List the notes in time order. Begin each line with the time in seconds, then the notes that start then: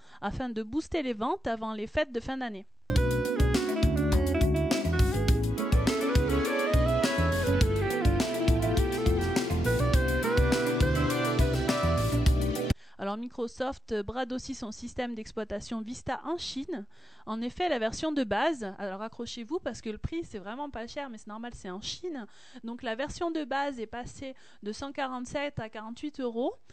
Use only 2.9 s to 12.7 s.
2.95 B1 A3 C#4 D4 F#4 B4, kick, closed hi-hat
3.10 muted clean electric guitar stroke, closed hi-hat
3.25 B3, closed hi-hat
3.37 B1 D4 G#4, kick, closed hi-hat
3.53 A3 C#4 D4 F#4, snare
3.68 E4, closed hi-hat
3.76 E4
3.82 D2 A3 C#4 D4 F#4, muted clean electric guitar stroke, kick, closed hi-hat
3.96 D4, closed hi-hat
4.11 E2 G#3 C#4 D4 F#4, kick, closed hi-hat
4.27 closed hi-hat
4.35 E4
4.41 D2 G#3 C#4 D4 E4 F#4, kick, closed hi-hat
4.54 E4, closed hi-hat
4.71 E4, snare
4.85 E2 E4, closed hi-hat
4.93 F#4
4.99 G1, muted clean electric guitar stroke, kick, open hi-hat
5.13 G#1 B3 G#4, closed hi-hat
5.28 A1 A3 B3 C#4 E4 G4 G#4 B4, kick, closed hi-hat
5.35 G#4
5.43 muted clean electric guitar stroke, closed hi-hat
5.57 G#3 A3 C#4 E4 C#5, closed hi-hat
5.71 A1 B3 D4 A4 D5, kick, closed hi-hat
5.86 B3 C#4 E4 G#4 A4 B4 E5, snare
6.00 C#4 D4 A4 D5, closed hi-hat
6.09 B4
6.15 C#2 B3 C4 E4 G#4, kick, closed hi-hat
6.22 C#4
6.29 G#3 C#4 E4 A4 C#5, closed hi-hat
6.44 D4 A4 C#5 D5, closed hi-hat
6.59 closed hi-hat
6.67 D#5
6.74 B1 D4, kick, closed hi-hat
6.87 E5, closed hi-hat
7.02 C#4 E4 B4 C#5 E5, snare
7.17 E2 D4, closed hi-hat
7.32 F1, muted clean electric guitar stroke, open hi-hat
7.43 F#1 C#4 B4, closed hi-hat
7.61 G1 B2 F3 B3 E4 F4 G4 A4, kick, closed hi-hat
7.76 muted clean electric guitar stroke, closed hi-hat
7.82 G4
7.90 B3, closed hi-hat
8.01 G1 D4 F4, kick, closed hi-hat
8.19 B3 E4 F4 A4, snare
8.34 E4, closed hi-hat
8.40 E4
8.48 A1 B3 E4 F4 A4, muted clean electric guitar stroke, kick, closed hi-hat
8.60 E4 F4, closed hi-hat
8.77 G4, kick, closed hi-hat
8.92 snare, closed hi-hat
8.98 A4
9.06 F1 B3 E4 F4 A4, kick, closed hi-hat
9.18 G4, snare, closed hi-hat
9.36 snare
9.50 E1 F4, closed hi-hat
9.64 A#1 B4, muted clean electric guitar stroke, open hi-hat
9.79 B1 D4 D5, closed hi-hat
9.93 C2 D3 B3 D4 E4 G4 C5, kick, closed hi-hat
10.08 muted clean electric guitar stroke, closed hi-hat
10.22 G3 A3 C4 E4 B4 C5, closed hi-hat
10.36 C2 B3 D4 G4 D5, kick, closed hi-hat
10.51 B3 D4 E4 G4 E5, snare
10.65 B3 D4 G4 D5, closed hi-hat
10.80 D2 B2 D4 E4 G4 C5, muted clean electric guitar stroke, kick, closed hi-hat
10.94 G3 C4 D4 E4 C5, closed hi-hat
11.09 B3 D4 G4 D5, closed hi-hat
11.25 A4, closed hi-hat
11.39 C2 E4 B4, kick, closed hi-hat
11.53 G4, snare, closed hi-hat
11.68 B3 E4 G4 D5 E5, snare
11.83 E2 E4, closed hi-hat
11.97 A1, muted clean electric guitar stroke, open hi-hat
12.11 A#1 D4, closed hi-hat
12.25 B1 D#3 A3 D4 D#4 G4, kick, closed hi-hat
12.42 muted clean electric guitar stroke, closed hi-hat
12.55 B3, closed hi-hat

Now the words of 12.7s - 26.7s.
Alors Microsoft brade aussi son système d'exploitation Vista en Chine. En effet, la version de base, alors accrochez-vous parce que le prix c'est vraiment pas cher, mais c'est normal, c'est en Chine. Donc la version de base est passée de 147 à 48 euros